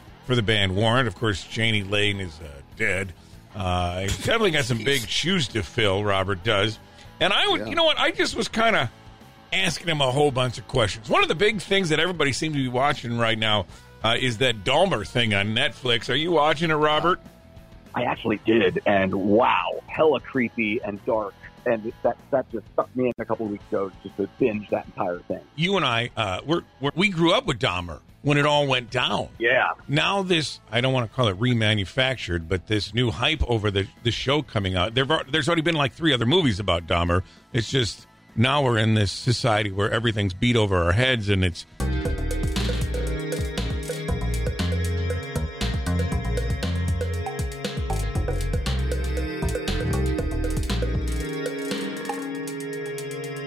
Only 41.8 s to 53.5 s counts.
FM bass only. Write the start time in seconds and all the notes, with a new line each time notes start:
41.80 C2
42.05 D#1
42.18 D#1
42.56 A#1
43.58 A#1
44.09 A#1
44.21 A#1
44.59 F2
45.36 D#2
45.61 A#1
45.87 F2
46.12 A#1
46.25 A#1
46.63 F2
47.90 G#1
48.15 F1
48.28 F1
48.66 C2
49.42 A1
49.68 F1
49.93 C2
50.19 D#1
50.31 D#1
50.70 A#1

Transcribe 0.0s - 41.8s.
for the band Warrant. Of course, Jani Lane is uh, dead. Uh, he's definitely got some big shoes to fill, Robert does. And I would, Yeah. you know what? I just was kind of asking him a whole bunch of questions. One of the big things that everybody seems to be watching right now uh, is that Dahmer thing on Netflix. Are you watching it, Robert? I actually did, and wow, hella creepy and dark. And that that just stuck me in a couple of weeks ago just to binge that entire thing. You and I, uh, we're, we're, we grew up with Dahmer when it all went down. Yeah. Now this, I don't want to call it remanufactured, but this new hype over the, the show coming out. There, there's already been like three other movies about Dahmer. It's just now we're in this society where everything's beat over our heads and it's